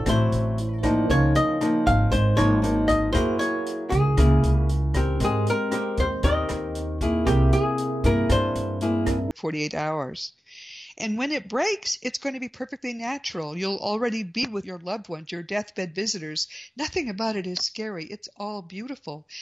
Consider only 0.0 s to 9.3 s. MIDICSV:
0, 0, Header, 1, 6, 480
1, 0, Start_track
1, 0, Tempo, 515021
1, 1018, Time_signature, 4, 2, 24, 8
1, 8677, End_track
2, 0, Start_track
2, 0, Title_t, "Hollow-body jazz guitar"
2, 0, Program_c, 0, 26
2, 85, Note_on_c, 0, 72, 92
2, 754, Note_off_c, 0, 72, 0
2, 1034, Note_on_c, 0, 73, 90
2, 1262, Note_off_c, 0, 73, 0
2, 1266, Note_on_c, 0, 75, 98
2, 1737, Note_off_c, 0, 75, 0
2, 1740, Note_on_c, 0, 77, 93
2, 1961, Note_off_c, 0, 77, 0
2, 1972, Note_on_c, 0, 72, 91
2, 2207, Note_on_c, 0, 73, 97
2, 2221, Note_off_c, 0, 72, 0
2, 2679, Note_off_c, 0, 73, 0
2, 2683, Note_on_c, 0, 75, 85
2, 2909, Note_off_c, 0, 75, 0
2, 2913, Note_on_c, 0, 72, 88
2, 3158, Note_off_c, 0, 72, 0
2, 3162, Note_on_c, 0, 73, 89
2, 3638, Note_on_c, 0, 68, 68
2, 3662, Note_off_c, 0, 73, 0
2, 4290, Note_off_c, 0, 68, 0
2, 4290, Note_on_c, 0, 66, 68
2, 4568, Note_off_c, 0, 66, 0
2, 4889, Note_on_c, 0, 68, 70
2, 5118, Note_off_c, 0, 68, 0
2, 5125, Note_on_c, 0, 70, 85
2, 5591, Note_on_c, 0, 72, 78
2, 5603, Note_off_c, 0, 70, 0
2, 5814, Note_off_c, 0, 72, 0
2, 5818, Note_on_c, 0, 75, 82
2, 6499, Note_off_c, 0, 75, 0
2, 6773, Note_on_c, 0, 67, 76
2, 7016, Note_off_c, 0, 67, 0
2, 7019, Note_on_c, 0, 68, 84
2, 7509, Note_off_c, 0, 68, 0
2, 7512, Note_on_c, 0, 70, 85
2, 7751, Note_off_c, 0, 70, 0
2, 7751, Note_on_c, 0, 72, 90
2, 8427, Note_off_c, 0, 72, 0
2, 8677, End_track
3, 0, Start_track
3, 0, Title_t, "Tine electric piano"
3, 0, Program_c, 1, 4
3, 0, Control_c, 1, 64, 127
3, 0, Note_on_c, 1, 64, 49
3, 0, Note_on_c, 1, 72, 46
3, 0, Note_on_c, 1, 74, 44
3, 0, Note_on_c, 1, 78, 51
3, 730, Note_off_c, 1, 64, 0
3, 738, Note_off_c, 1, 72, 0
3, 747, Note_off_c, 1, 74, 0
3, 757, Note_on_c, 1, 64, 43
3, 758, Note_off_c, 1, 78, 0
3, 770, Note_on_c, 1, 72, 40
3, 783, Note_on_c, 1, 74, 41
3, 790, Note_on_c, 1, 78, 48
3, 983, Note_on_c, 1, 63, 50
3, 1003, Note_on_c, 1, 70, 47
3, 1007, Note_off_c, 1, 64, 0
3, 1014, Note_off_c, 1, 72, 0
3, 1020, Note_off_c, 1, 74, 0
3, 1020, Note_on_c, 1, 73, 47
3, 1023, Note_off_c, 1, 78, 0
3, 1028, Control_c, 1, 64, 0
3, 1039, Note_on_c, 1, 77, 55
3, 1210, Control_c, 1, 64, 127
3, 2880, Note_off_c, 1, 63, 0
3, 2890, Note_off_c, 1, 70, 0
3, 2898, Note_on_c, 1, 64, 47
3, 2899, Note_off_c, 1, 73, 0
3, 2908, Note_off_c, 1, 77, 0
3, 2918, Note_on_c, 1, 68, 43
3, 2940, Note_on_c, 1, 70, 45
3, 2947, Control_c, 1, 64, 0
3, 2951, Note_on_c, 1, 78, 54
3, 3108, Control_c, 1, 64, 127
3, 4798, Note_off_c, 1, 64, 0
3, 4808, Note_off_c, 1, 68, 0
3, 4819, Note_off_c, 1, 70, 0
3, 4822, Note_on_c, 1, 60, 50
3, 4825, Note_off_c, 1, 78, 0
3, 4864, Control_c, 1, 64, 0
3, 4864, Note_on_c, 1, 70, 42
3, 4884, Note_on_c, 1, 79, 49
3, 5010, Control_c, 1, 64, 127
3, 6721, Note_off_c, 1, 60, 0
3, 6743, Note_off_c, 1, 70, 0
3, 6747, Note_on_c, 1, 60, 48
3, 6753, Note_off_c, 1, 79, 0
3, 6763, Note_on_c, 1, 68, 42
3, 6781, Note_on_c, 1, 70, 47
3, 6787, Control_c, 1, 64, 0
3, 6802, Note_on_c, 1, 76, 53
3, 6931, Control_c, 1, 64, 127
3, 8409, Note_off_c, 1, 60, 0
3, 8417, Note_off_c, 1, 68, 0
3, 8426, Note_off_c, 1, 70, 0
3, 8432, Note_on_c, 1, 60, 44
3, 8437, Note_off_c, 1, 76, 0
3, 8438, Note_on_c, 1, 68, 42
3, 8447, Note_on_c, 1, 70, 40
3, 8457, Note_on_c, 1, 76, 48
3, 8670, Note_off_c, 1, 68, 0
3, 8677, Note_off_c, 1, 60, 0
3, 8677, Note_off_c, 1, 70, 0
3, 8677, Note_off_c, 1, 76, 0
3, 8677, End_track
4, 0, Start_track
4, 0, Title_t, "Nylon-string guitar"
4, 0, Program_c, 2, 24
4, 60, Note_on_c, 2, 45, 56
4, 65, Note_on_c, 2, 54, 55
4, 65, Note_on_c, 2, 60, 58
4, 72, Note_on_c, 2, 64, 66
4, 538, Note_off_c, 2, 54, 0
4, 539, Note_off_c, 2, 60, 0
4, 541, Note_off_c, 2, 64, 0
4, 774, Note_on_c, 2, 53, 57
4, 776, Note_on_c, 2, 58, 65
4, 780, Note_on_c, 2, 63, 64
4, 994, Note_off_c, 2, 45, 0
4, 1022, Note_on_c, 2, 49, 55
4, 1457, Note_off_c, 2, 53, 0
4, 1457, Note_off_c, 2, 58, 0
4, 1459, Note_off_c, 2, 63, 0
4, 1501, Note_on_c, 2, 53, 52
4, 1504, Note_on_c, 2, 58, 60
4, 1509, Note_on_c, 2, 63, 66
4, 1954, Note_off_c, 2, 49, 0
4, 1975, Note_off_c, 2, 53, 0
4, 1977, Note_off_c, 2, 58, 0
4, 1978, Note_off_c, 2, 63, 0
4, 1979, Note_on_c, 2, 44, 57
4, 2202, Note_on_c, 2, 53, 58
4, 2206, Note_on_c, 2, 58, 56
4, 2214, Note_on_c, 2, 63, 66
4, 2410, Note_off_c, 2, 53, 0
4, 2412, Note_off_c, 2, 58, 0
4, 2416, Note_off_c, 2, 63, 0
4, 2441, Note_on_c, 2, 53, 58
4, 2444, Note_on_c, 2, 58, 58
4, 2454, Note_on_c, 2, 63, 68
4, 2890, Note_off_c, 2, 53, 0
4, 2891, Note_off_c, 2, 58, 0
4, 2896, Note_off_c, 2, 63, 0
4, 2912, Note_off_c, 2, 44, 0
4, 2921, Note_on_c, 2, 54, 56
4, 2922, Note_on_c, 2, 58, 53
4, 2922, Note_on_c, 2, 64, 57
4, 2927, Note_on_c, 2, 68, 65
4, 3571, Note_off_c, 2, 58, 0
4, 3574, Note_off_c, 2, 64, 0
4, 3575, Note_off_c, 2, 68, 0
4, 3864, Note_off_c, 2, 54, 0
4, 3888, Note_on_c, 2, 58, 57
4, 3892, Note_on_c, 2, 49, 55
4, 3899, Note_on_c, 2, 64, 55
4, 3899, Note_on_c, 2, 68, 65
4, 4368, Note_off_c, 2, 58, 0
4, 4372, Note_off_c, 2, 64, 0
4, 4373, Note_off_c, 2, 68, 0
4, 4615, Note_on_c, 2, 60, 56
4, 4625, Note_on_c, 2, 67, 63
4, 4627, Note_on_c, 2, 70, 66
4, 4830, Note_off_c, 2, 49, 0
4, 4857, Note_on_c, 2, 56, 54
4, 5296, Note_off_c, 2, 60, 0
4, 5301, Note_off_c, 2, 67, 0
4, 5301, Note_off_c, 2, 70, 0
4, 5324, Note_on_c, 2, 60, 54
4, 5333, Note_on_c, 2, 67, 51
4, 5336, Note_on_c, 2, 70, 63
4, 5638, Note_off_c, 2, 60, 0
4, 5643, Note_off_c, 2, 67, 0
4, 5643, Note_off_c, 2, 70, 0
4, 5791, Note_off_c, 2, 56, 0
4, 5816, Note_on_c, 2, 51, 53
4, 5817, Note_on_c, 2, 60, 60
4, 5820, Note_on_c, 2, 67, 55
4, 5825, Note_on_c, 2, 70, 62
4, 6497, Note_off_c, 2, 60, 0
4, 6499, Note_off_c, 2, 67, 0
4, 6501, Note_off_c, 2, 70, 0
4, 6541, Note_on_c, 2, 58, 61
4, 6545, Note_on_c, 2, 64, 65
4, 6547, Note_on_c, 2, 68, 71
4, 6752, Note_off_c, 2, 51, 0
4, 6773, Note_on_c, 2, 48, 53
4, 7461, Note_off_c, 2, 58, 0
4, 7462, Note_off_c, 2, 64, 0
4, 7462, Note_off_c, 2, 68, 0
4, 7498, Note_on_c, 2, 58, 62
4, 7500, Note_on_c, 2, 64, 57
4, 7505, Note_on_c, 2, 68, 65
4, 7711, Note_off_c, 2, 48, 0
4, 7740, Note_on_c, 2, 43, 56
4, 8179, Note_off_c, 2, 64, 0
4, 8180, Note_off_c, 2, 58, 0
4, 8183, Note_off_c, 2, 68, 0
4, 8219, Note_on_c, 2, 58, 62
4, 8223, Note_on_c, 2, 64, 54
4, 8227, Note_on_c, 2, 68, 70
4, 8541, Note_off_c, 2, 58, 0
4, 8543, Note_off_c, 2, 64, 0
4, 8545, Note_off_c, 2, 68, 0
4, 8675, Note_off_c, 2, 43, 0
4, 8677, End_track
5, 0, Start_track
5, 0, Title_t, "Upright bass"
5, 0, Program_c, 3, 32
5, 61, Note_on_c, 3, 33, 87
5, 283, Note_off_c, 3, 33, 0
5, 298, Note_on_c, 3, 33, 83
5, 980, Note_off_c, 3, 33, 0
5, 1024, Note_on_c, 3, 37, 92
5, 1244, Note_off_c, 3, 37, 0
5, 1742, Note_on_c, 3, 32, 83
5, 1962, Note_off_c, 3, 32, 0
5, 1978, Note_on_c, 3, 32, 82
5, 2200, Note_off_c, 3, 32, 0
5, 2219, Note_on_c, 3, 32, 81
5, 2899, Note_off_c, 3, 32, 0
5, 2934, Note_on_c, 3, 42, 82
5, 3157, Note_off_c, 3, 42, 0
5, 3656, Note_on_c, 3, 37, 90
5, 3878, Note_off_c, 3, 37, 0
5, 3890, Note_on_c, 3, 37, 89
5, 4115, Note_off_c, 3, 37, 0
5, 4131, Note_on_c, 3, 37, 82
5, 4815, Note_off_c, 3, 37, 0
5, 4848, Note_on_c, 3, 44, 90
5, 5074, Note_off_c, 3, 44, 0
5, 5573, Note_on_c, 3, 39, 84
5, 5797, Note_off_c, 3, 39, 0
5, 5808, Note_on_c, 3, 39, 85
5, 6034, Note_off_c, 3, 39, 0
5, 6054, Note_on_c, 3, 39, 82
5, 6738, Note_off_c, 3, 39, 0
5, 6771, Note_on_c, 3, 36, 86
5, 6996, Note_off_c, 3, 36, 0
5, 7492, Note_on_c, 3, 43, 82
5, 7717, Note_off_c, 3, 43, 0
5, 7731, Note_on_c, 3, 43, 86
5, 7957, Note_off_c, 3, 43, 0
5, 7971, Note_on_c, 3, 43, 82
5, 8657, Note_off_c, 3, 43, 0
5, 8677, End_track
6, 0, Start_track
6, 0, Title_t, "Drums"
6, 55, Note_on_c, 9, 37, 59
6, 55, Note_on_c, 9, 42, 61
6, 59, Note_on_c, 9, 36, 61
6, 148, Note_off_c, 9, 37, 0
6, 148, Note_off_c, 9, 42, 0
6, 152, Note_off_c, 9, 36, 0
6, 299, Note_on_c, 9, 42, 42
6, 392, Note_off_c, 9, 42, 0
6, 540, Note_on_c, 9, 42, 38
6, 633, Note_off_c, 9, 42, 0
6, 777, Note_on_c, 9, 37, 56
6, 777, Note_on_c, 9, 42, 43
6, 781, Note_on_c, 9, 36, 53
6, 870, Note_off_c, 9, 37, 0
6, 870, Note_off_c, 9, 42, 0
6, 874, Note_off_c, 9, 36, 0
6, 1022, Note_on_c, 9, 36, 56
6, 1025, Note_on_c, 9, 42, 53
6, 1115, Note_off_c, 9, 36, 0
6, 1118, Note_off_c, 9, 42, 0
6, 1259, Note_on_c, 9, 42, 44
6, 1352, Note_off_c, 9, 42, 0
6, 1500, Note_on_c, 9, 37, 56
6, 1500, Note_on_c, 9, 42, 42
6, 1594, Note_off_c, 9, 37, 0
6, 1594, Note_off_c, 9, 42, 0
6, 1739, Note_on_c, 9, 36, 51
6, 1742, Note_on_c, 9, 42, 43
6, 1832, Note_off_c, 9, 36, 0
6, 1835, Note_off_c, 9, 42, 0
6, 1978, Note_on_c, 9, 36, 63
6, 1979, Note_on_c, 9, 42, 60
6, 2071, Note_off_c, 9, 36, 0
6, 2072, Note_off_c, 9, 42, 0
6, 2219, Note_on_c, 9, 37, 56
6, 2219, Note_on_c, 9, 42, 41
6, 2312, Note_off_c, 9, 37, 0
6, 2312, Note_off_c, 9, 42, 0
6, 2456, Note_on_c, 9, 42, 42
6, 2549, Note_off_c, 9, 42, 0
6, 2692, Note_on_c, 9, 42, 46
6, 2693, Note_on_c, 9, 36, 54
6, 2785, Note_off_c, 9, 42, 0
6, 2786, Note_off_c, 9, 36, 0
6, 2930, Note_on_c, 9, 37, 55
6, 2930, Note_on_c, 9, 42, 63
6, 2932, Note_on_c, 9, 36, 56
6, 3024, Note_off_c, 9, 37, 0
6, 3024, Note_off_c, 9, 42, 0
6, 3026, Note_off_c, 9, 36, 0
6, 3175, Note_on_c, 9, 42, 49
6, 3269, Note_off_c, 9, 42, 0
6, 3414, Note_on_c, 9, 42, 45
6, 3507, Note_off_c, 9, 42, 0
6, 3653, Note_on_c, 9, 36, 58
6, 3653, Note_on_c, 9, 42, 46
6, 3746, Note_off_c, 9, 42, 0
6, 3747, Note_off_c, 9, 36, 0
6, 3890, Note_on_c, 9, 37, 64
6, 3890, Note_on_c, 9, 42, 63
6, 3893, Note_on_c, 9, 36, 62
6, 3983, Note_off_c, 9, 37, 0
6, 3983, Note_off_c, 9, 42, 0
6, 3987, Note_off_c, 9, 36, 0
6, 4133, Note_on_c, 9, 42, 41
6, 4226, Note_off_c, 9, 42, 0
6, 4372, Note_on_c, 9, 42, 38
6, 4465, Note_off_c, 9, 42, 0
6, 4605, Note_on_c, 9, 37, 59
6, 4605, Note_on_c, 9, 42, 42
6, 4611, Note_on_c, 9, 36, 56
6, 4699, Note_off_c, 9, 37, 0
6, 4699, Note_off_c, 9, 42, 0
6, 4704, Note_off_c, 9, 36, 0
6, 4846, Note_on_c, 9, 42, 58
6, 4852, Note_on_c, 9, 36, 60
6, 4939, Note_off_c, 9, 42, 0
6, 4945, Note_off_c, 9, 36, 0
6, 5094, Note_on_c, 9, 42, 45
6, 5187, Note_off_c, 9, 42, 0
6, 5326, Note_on_c, 9, 37, 54
6, 5326, Note_on_c, 9, 42, 42
6, 5420, Note_off_c, 9, 37, 0
6, 5420, Note_off_c, 9, 42, 0
6, 5566, Note_on_c, 9, 42, 41
6, 5572, Note_on_c, 9, 36, 51
6, 5659, Note_off_c, 9, 42, 0
6, 5665, Note_off_c, 9, 36, 0
6, 5805, Note_on_c, 9, 42, 56
6, 5811, Note_on_c, 9, 36, 61
6, 5898, Note_off_c, 9, 42, 0
6, 5905, Note_off_c, 9, 36, 0
6, 6046, Note_on_c, 9, 37, 57
6, 6046, Note_on_c, 9, 42, 39
6, 6139, Note_off_c, 9, 37, 0
6, 6139, Note_off_c, 9, 42, 0
6, 6291, Note_on_c, 9, 42, 39
6, 6384, Note_off_c, 9, 42, 0
6, 6533, Note_on_c, 9, 36, 56
6, 6533, Note_on_c, 9, 42, 42
6, 6626, Note_off_c, 9, 36, 0
6, 6626, Note_off_c, 9, 42, 0
6, 6770, Note_on_c, 9, 37, 57
6, 6770, Note_on_c, 9, 42, 59
6, 6771, Note_on_c, 9, 36, 62
6, 6863, Note_off_c, 9, 37, 0
6, 6863, Note_off_c, 9, 42, 0
6, 6865, Note_off_c, 9, 36, 0
6, 7013, Note_on_c, 9, 42, 44
6, 7107, Note_off_c, 9, 42, 0
6, 7250, Note_on_c, 9, 42, 44
6, 7343, Note_off_c, 9, 42, 0
6, 7493, Note_on_c, 9, 36, 54
6, 7493, Note_on_c, 9, 42, 46
6, 7586, Note_off_c, 9, 36, 0
6, 7586, Note_off_c, 9, 42, 0
6, 7730, Note_on_c, 9, 37, 60
6, 7730, Note_on_c, 9, 42, 62
6, 7732, Note_on_c, 9, 36, 61
6, 7824, Note_off_c, 9, 37, 0
6, 7824, Note_off_c, 9, 42, 0
6, 7825, Note_off_c, 9, 36, 0
6, 7971, Note_on_c, 9, 42, 44
6, 8065, Note_off_c, 9, 42, 0
6, 8208, Note_on_c, 9, 42, 42
6, 8301, Note_off_c, 9, 42, 0
6, 8447, Note_on_c, 9, 37, 62
6, 8447, Note_on_c, 9, 42, 45
6, 8452, Note_on_c, 9, 36, 54
6, 8540, Note_off_c, 9, 37, 0
6, 8540, Note_off_c, 9, 42, 0
6, 8545, Note_off_c, 9, 36, 0
6, 8677, End_track
0, 0, End_of_file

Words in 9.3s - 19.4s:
48 hours. And when it breaks, it's going to be perfectly natural. You'll already be with your loved ones, your deathbed visitors. Nothing about it is scary. It's all beautiful.